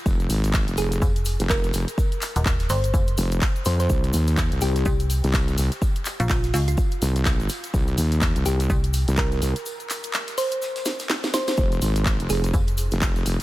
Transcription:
0.06 wobble bass F1, kick, tambourine, cabasa
0.20 closed hi-hat, cabasa
0.29 wobble bass G#1, open hi-hat, tambourine, cabasa
0.44 snare, closed hi-hat, cabasa
0.53 kick, snare, clap, tambourine, cabasa
0.68 wobble bass F1, closed hi-hat, cabasa
0.77 wobble bass F1, synth pluck G#4, open hi-hat, tambourine, cabasa
0.92 snare, closed hi-hat, cabasa
1.02 fm bass F1, kick, tambourine, cabasa
1.16 closed hi-hat, cabasa
1.25 open hi-hat, tambourine, cabasa
1.40 wobble bass F1, snare, closed hi-hat, cabasa
1.50 synth pluck A#4, kick, snare, clap, tambourine, cabasa
1.64 snare, closed hi-hat, cabasa
1.73 wobble bass F1, open hi-hat, tambourine, cabasa
1.87 snare, closed hi-hat, cabasa
1.98 kick, tambourine, cabasa
2.12 closed hi-hat, cabasa
2.21 clap, open hi-hat, tambourine, cabasa
2.36 fm bass D#1, closed hi-hat, cabasa
2.45 fm bass D#1, kick, snare, clap, tambourine, cabasa
2.60 snare, closed hi-hat, cabasa
2.69 fm bass G1, synth pluck C5, snare, open hi-hat, cabasa
2.84 closed hi-hat, cabasa
2.94 fm bass F1, kick, tambourine, cabasa
3.07 closed hi-hat, cabasa
3.17 wobble bass F1, open hi-hat, tambourine, cabasa
3.32 closed hi-hat, cabasa
3.41 kick, snare, clap, open hi-hat, tambourine, cabasa
3.56 closed hi-hat, cabasa
3.65 wobble bass F2, synth pluck C5, open hi-hat, tambourine, cabasa
3.80 synth pluck C5, snare, closed hi-hat, cabasa
3.89 wobble bass C2, kick, tambourine, cabasa
4.04 closed hi-hat, cabasa
4.13 wobble bass D#2, open hi-hat, tambourine, cabasa
4.27 snare, closed hi-hat, cabasa
4.37 kick, snare, clap, tambourine, cabasa
4.52 wobble bass C2, closed hi-hat, cabasa
4.61 wobble bass C2, synth pluck G4, open hi-hat, tambourine, cabasa
4.76 snare, closed hi-hat, cabasa
4.85 fm bass C2, kick, tambourine, cabasa
5.00 closed hi-hat, cabasa
5.10 open hi-hat, tambourine, cabasa
5.24 wobble bass C2, snare, closed hi-hat, cabasa
5.34 kick, snare, clap, tambourine, cabasa
5.48 snare, closed hi-hat, cabasa
5.58 wobble bass C2, open hi-hat, tambourine, cabasa
5.72 snare, closed hi-hat, cabasa
5.82 kick, tambourine, cabasa
5.96 closed hi-hat, cabasa
6.05 clap, open hi-hat, tambourine, cabasa
6.20 fm bass A#1, synth pluck F4, closed hi-hat, cabasa
6.29 fm bass A#1, kick, snare, clap, tambourine, cabasa
6.43 snare, closed hi-hat, cabasa
6.53 fm bass C#2, synth pluck F4, snare, open hi-hat, cabasa
6.68 synth pluck F4, closed hi-hat, cabasa
6.77 kick, tambourine, cabasa
6.91 closed hi-hat, cabasa
7.02 wobble bass C2, open hi-hat, tambourine, cabasa
7.16 closed hi-hat, cabasa
7.25 kick, snare, clap, open hi-hat, tambourine, cabasa
7.40 closed hi-hat, cabasa
7.49 open hi-hat, tambourine, cabasa
7.64 snare, closed hi-hat, cabasa
7.74 wobble bass C2, kick, tambourine, cabasa
7.87 closed hi-hat, cabasa
7.97 wobble bass D#2, open hi-hat, tambourine, cabasa
8.12 snare, closed hi-hat, cabasa
8.21 kick, snare, clap, tambourine, cabasa
8.36 wobble bass C2, closed hi-hat, cabasa
8.45 wobble bass C2, synth pluck G4, open hi-hat, tambourine, cabasa
8.59 snare, closed hi-hat, cabasa
8.70 fm bass C2, kick, tambourine, cabasa
8.84 closed hi-hat, cabasa
8.93 open hi-hat, tambourine, cabasa
9.08 wobble bass C2, snare, closed hi-hat, cabasa
9.17 synth pluck A#4, kick, snare, clap, tambourine, cabasa
9.32 snare, closed hi-hat, cabasa
9.42 wobble bass C2, open hi-hat, tambourine, cabasa
9.56 snare, closed hi-hat, cabasa
9.66 tambourine, cabasa
9.80 closed hi-hat, cabasa
9.90 clap, open hi-hat, tambourine, cabasa
10.03 closed hi-hat, cabasa
10.14 snare, clap, tambourine, cabasa
10.28 snare, closed hi-hat, cabasa
10.38 synth pluck C5, snare, open hi-hat, cabasa
10.51 closed hi-hat, cabasa
10.62 snare, tambourine, cabasa
10.76 snare, closed hi-hat, tambourine, cabasa
10.85 snare, open hi-hat, tambourine, cabasa
10.99 snare, closed hi-hat, tambourine, cabasa
11.09 snare, clap, open hi-hat, tambourine, cabasa
11.23 snare, closed hi-hat, tambourine, cabasa
11.33 synth pluck C5, snare, open hi-hat, tambourine, cabasa
11.48 synth pluck C5, snare, closed hi-hat, tambourine, cabasa
11.57 wobble bass F1, kick, tambourine, cabasa
11.72 closed hi-hat, cabasa
11.82 wobble bass G#1, open hi-hat, tambourine, cabasa
11.96 snare, closed hi-hat, cabasa
12.06 kick, snare, clap, tambourine, cabasa
12.20 wobble bass F1, closed hi-hat, cabasa
12.29 wobble bass F1, synth pluck G#4, open hi-hat, tambourine, cabasa
12.44 snare, closed hi-hat, cabasa
12.53 fm bass F1, kick, tambourine, cabasa
12.67 closed hi-hat, cabasa
12.77 open hi-hat, tambourine, cabasa
12.91 wobble bass F1, snare, closed hi-hat, cabasa
13.02 kick, snare, clap, tambourine, cabasa
13.15 snare, closed hi-hat, cabasa
13.26 wobble bass F1, open hi-hat, tambourine, cabasa

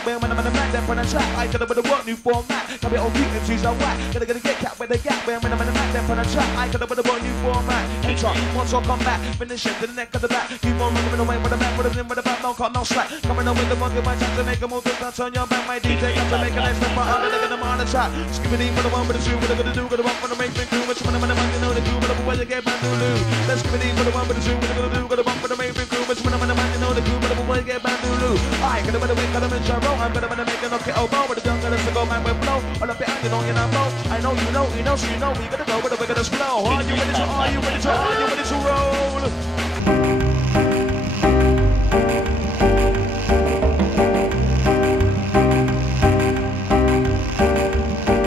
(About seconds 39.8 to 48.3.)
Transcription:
39.86 upright bass C2, upright piano C4 D#4 G4, high conga, high timbale, low timbale, short guiro
40.04 high timbale, short guiro
40.20 upright bass C2, high timbale, long guiro
40.55 upright bass G2, upright piano C4 D#4 G4, high conga, high timbale, short guiro
40.72 high timbale, short guiro
40.89 upright bass G2, high timbale, long guiro
41.06 high conga
41.23 upright bass C2, upright piano C4 D#4 G4, high conga, high timbale, low timbale, short guiro
41.40 high timbale, short guiro
41.58 upright bass G1, high timbale, long guiro
41.92 upright bass D2, upright piano A#3 D4 G4, high conga, high timbale, short guiro
42.09 high timbale, short guiro
42.26 upright bass D2, high timbale, long guiro
42.44 high conga
42.60 upright bass G1, upright piano A#3 D4 G4, high conga, high timbale, low timbale, short guiro
42.77 high timbale, short guiro
42.95 upright bass G1, high timbale, long guiro
43.29 upright bass D2, upright piano A#3 D4 G4, high conga, high timbale, short guiro
43.46 high timbale, short guiro
43.62 upright bass D2, high timbale, long guiro
43.79 high conga, low timbale
43.97 upright bass G1, upright piano A#3 D4 G4, high conga, short guiro
44.14 low timbale, short guiro
44.31 upright bass C2, high timbale, long guiro
44.65 upright bass G2, upright piano C4 D#4 G4, high conga, high timbale, short guiro
44.83 high timbale, short guiro
45.00 upright bass G2, high timbale, long guiro
45.17 high conga
45.34 upright bass C2, upright piano C4 D#4 G4, high conga, high timbale, low timbale, short guiro
45.51 high timbale, short guiro
45.68 upright bass C2, high timbale, long guiro
46.02 upright bass G2, upright piano C4 D#4 G4, high conga, high timbale, short guiro
46.20 high timbale, short guiro
46.37 upright bass G2, high timbale, long guiro
46.70 upright bass C2, upright piano C4 D#4 G4, high conga, high timbale, short guiro
46.88 high timbale, short guiro
47.05 upright bass G1, high timbale, long guiro
47.39 upright bass D2, upright piano A#3 D4 G4, high conga, high timbale, short guiro
47.56 high timbale, short guiro
47.73 upright bass D2, high timbale, long guiro
47.90 high conga
48.07 upright bass G1, upright piano A#3 D4 G4, high conga, high timbale, low timbale, short guiro

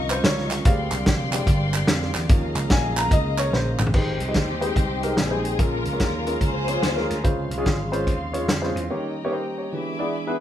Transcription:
Already playing: slap bass C2, tonewheel organ D#3 G3 C#4 F4 A#4, upright piano F3 A#3 D#4 D#5, string section D#5 F5 A#5 C#6
0.10 upright piano C5, clap, closed hi-hat
0.24 slap bass C#2, upright piano C#5, snare, closed hi-hat
0.38 snare
0.50 snare, clap, closed hi-hat
0.65 slap bass D2, tonewheel organ D3 G#3 C4 G4, upright piano G3 G#3 C4 D4 F5, string section D5 F5 G5 C6, kick, closed hi-hat
0.91 slap bass C2, clap, closed hi-hat
1.06 slap bass F1, kick, snare, closed hi-hat
1.32 upright piano G3 G#3 C4 D4, clap, closed hi-hat
1.47 slap bass G1, kick, closed hi-hat
1.74 clap, closed hi-hat
1.87 slap bass F2, snare, closed hi-hat
2.02 snare
2.15 slap bass E2, snare, clap, closed hi-hat
2.29 slap bass D#2, tonewheel organ D#3 A#3 C#4 G#4, upright piano F3 G#3 C#4, string section D#5 A#5, kick, closed hi-hat
2.55 slap bass C#2, clap, closed hi-hat
2.70 slap bass A#1, upright piano G#5, kick, snare, closed hi-hat
2.97 upright piano A#5, clap, closed hi-hat
3.11 slap bass C#2, upright piano D#5, kick, closed hi-hat
3.38 upright piano C#5, clap, closed hi-hat
3.53 slap bass A#1, upright piano C5, snare
3.79 slap bass A1, clap, mid tom
3.87 floor tom
3.94 slap bass G#1, upright piano G#2 G#3 D#4 G4 C5, tonewheel organ D#3 G#3 C4 C5 G5, string section C4 D#4 G4 D#5 G5 C6, kick, crash
4.20 slap bass C2, closed hi-hat
4.28 upright piano G#3 D#4 G4 D#5
4.34 slap bass D#2, kick, snare, closed hi-hat
4.61 upright piano G#3 D#4 G4 C5, closed hi-hat
4.76 slap bass C2, kick, closed hi-hat
5.03 upright piano G#3 D#4 G4 A#4, closed hi-hat
5.17 slap bass A#1, string section C4 D#4 G#4, snare, closed hi-hat
5.31 upright piano G#3 D#4 G4 C5
5.45 closed hi-hat
5.58 slap bass A#1, upright piano A#2 G#3 C#4 F4 A#4, tonewheel organ F3 A#3 C#4 G#4, string section C#4 F4 A#4 F5 A#5, kick, closed hi-hat
5.85 slap bass C#2, closed hi-hat
5.93 upright piano G#3 C#4 F4 A#4
6.00 slap bass D#2, string section C#4 F4 A#4, kick, snare, closed hi-hat
6.26 upright piano G#3 C#4 F4 A#4, closed hi-hat
6.41 slap bass C#2, string section F4 G#4 C5, kick, closed hi-hat
6.68 upright piano G#3 C#4 F4 C#5, closed hi-hat
6.83 slap bass D#2, snare, closed hi-hat
6.96 upright piano G#3 C#4 F4 A#4, snare
7.10 slap bass D2, snare, closed hi-hat
7.23 slap bass C#2, upright piano C#3 G#3 C#4 F4 C5, tonewheel organ G#3 C4 C#4, string section F5 C6, kick, closed hi-hat
7.50 slap bass C2, closed hi-hat
7.58 upright piano G#3 C#4 F4 G#4
7.66 slap bass G#1, kick, snare, closed hi-hat
7.92 upright piano G#3 C#4 F4 C5, closed hi-hat
8.07 slap bass D#2, kick, closed hi-hat
8.33 upright piano G#3 C#4 F4 C#5, closed hi-hat
8.48 slap bass F2, snare, closed hi-hat
8.61 upright piano G#3 C#4 F4 C5, snare
8.76 slap bass E2, closed hi-hat
8.90 tonewheel organ D#3 G3 A#3 G4, upright piano D#3 A#3 D#4 G4 C#5, string section D#5 G5 A#5
9.25 upright piano A#3 D#4 G4 C#5
9.32 upright piano G4 C5
9.58 upright piano G4 C#5
9.72 upright piano E3, tonewheel organ E3 G#3 B3 D4 G#4, string section E5 G#5 B5 D6
9.99 upright piano B3 E4 G#4 D5
10.27 upright piano B3 E4 G#4 B4

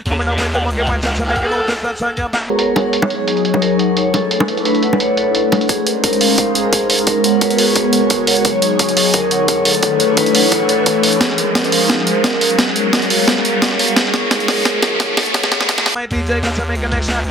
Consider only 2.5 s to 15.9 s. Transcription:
Already playing: analog synth pad G#3 B3 F#4 C#5 A#5, vibraphone G#4 B4 F#5
2.59 vibraphone A#4, closed hi-hat
2.76 vibraphone F#5, closed hi-hat, high bongo
2.93 analog synth pad F#3 D#4 G#4, vibraphone C#5, closed hi-hat
3.02 high bongo
3.10 vibraphone G#4, closed hi-hat
3.28 vibraphone G#4, closed hi-hat
3.37 closed hi-hat
3.45 closed hi-hat
3.54 high bongo
3.62 vibraphone A#4, closed hi-hat
3.79 vibraphone F#5, closed hi-hat
3.97 vibraphone C#5, closed hi-hat
4.14 analog synth pad A3 D4 E4 B4, vibraphone A4, closed hi-hat, high bongo
4.31 vibraphone A4, closed hi-hat
4.40 high bongo
4.48 closed hi-hat
4.57 closed hi-hat
4.65 vibraphone B4, closed hi-hat
4.75 closed hi-hat
4.83 vibraphone F#5, closed hi-hat
4.93 high bongo
5.00 vibraphone C#5, closed hi-hat
5.17 vibraphone A4, closed hi-hat
5.35 vibraphone A4, closed hi-hat
5.52 closed hi-hat, high bongo
5.61 closed hi-hat
5.69 analog synth pad G#3 C#4 D#4 A#4 C5, vibraphone G#4, kick, closed hi-hat, riser
5.87 closed hi-hat
6.03 vibraphone A#4, kick, closed hi-hat
6.13 closed hi-hat
6.21 vibraphone F5, open hi-hat
6.38 vibraphone C5, kick, closed hi-hat
6.55 vibraphone G#4, closed hi-hat
6.72 vibraphone G#4, kick, closed hi-hat
6.90 open hi-hat
6.99 closed hi-hat
7.07 analog synth pad G#3 B3 F#4 C#5, vibraphone A#4, kick, closed hi-hat
7.24 vibraphone F#5, closed hi-hat
7.41 vibraphone B4, kick, closed hi-hat
7.50 closed hi-hat
7.58 vibraphone G#4, open hi-hat
7.76 vibraphone G#4, kick, closed hi-hat
7.93 closed hi-hat
8.10 vibraphone A#4, kick, closed hi-hat
8.27 vibraphone F#5, open hi-hat
8.37 closed hi-hat
8.45 analog synth pad F#3 D#4 G#4, vibraphone C#5, kick, closed hi-hat
8.62 vibraphone G#4, closed hi-hat
8.79 kick, closed hi-hat
8.89 closed hi-hat
8.97 open hi-hat
9.14 vibraphone A#4, kick, closed hi-hat
9.31 vibraphone F#5, closed hi-hat
9.48 vibraphone C#5, kick, closed hi-hat
9.65 analog synth pad A3 D4 E4 B4 C#5, vibraphone A4, open hi-hat
9.75 closed hi-hat
9.83 vibraphone A4, kick, closed hi-hat
10.00 closed hi-hat
10.17 vibraphone B4, kick, closed hi-hat
10.26 closed hi-hat
10.35 vibraphone F#5, open hi-hat
10.52 vibraphone C#5, kick, closed hi-hat
10.69 vibraphone A4, closed hi-hat
10.86 kick, closed hi-hat
11.03 open hi-hat
11.13 closed hi-hat
11.21 analog synth pad G#3 C#4 D#4 A#4 C5, vibraphone G#4, kick, snare, closed hi-hat
11.38 vibraphone A#4, closed hi-hat
11.55 kick, snare, closed hi-hat
11.64 closed hi-hat
11.72 vibraphone F5, open hi-hat
11.90 vibraphone G#4, kick, snare, closed hi-hat
12.07 vibraphone A#4, closed hi-hat
12.24 vibraphone A#4, kick, snare, closed hi-hat
12.41 vibraphone F5, open hi-hat
12.50 closed hi-hat
12.59 analog synth pad B3 F#4 C#5, vibraphone G#4, kick, snare, closed hi-hat
12.76 vibraphone A#4, closed hi-hat
12.93 vibraphone A#4, kick, snare, closed hi-hat
13.02 closed hi-hat
13.10 vibraphone F5, open hi-hat
13.28 vibraphone G#4, kick, snare, closed hi-hat
13.45 vibraphone A#4, closed hi-hat
13.62 kick, snare, closed hi-hat
13.79 vibraphone F5, open hi-hat
13.89 closed hi-hat
13.96 analog synth pad F#3 D#4 F4 G#4, vibraphone G#4, kick, snare, closed hi-hat
14.14 vibraphone A#4, snare, closed hi-hat
14.31 vibraphone G#4, kick, snare, closed hi-hat
14.40 closed hi-hat
14.48 vibraphone A#4, snare, open hi-hat
14.65 vibraphone G#4, kick, snare, closed hi-hat
14.82 vibraphone A#4, snare, closed hi-hat
15.00 vibraphone G#4, kick, snare, closed hi-hat
15.17 analog synth pad A3 D4 E4 B4, vibraphone A4, snare, open hi-hat
15.26 closed hi-hat
15.34 vibraphone G#4, kick, snare, closed hi-hat
15.43 snare
15.52 vibraphone G#4, snare, closed hi-hat
15.61 snare, closed hi-hat
15.69 vibraphone G#4, kick, snare, closed hi-hat
15.78 snare, closed hi-hat
15.86 vibraphone G#4, snare, open hi-hat

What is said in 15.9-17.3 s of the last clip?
My DJ got to make next time.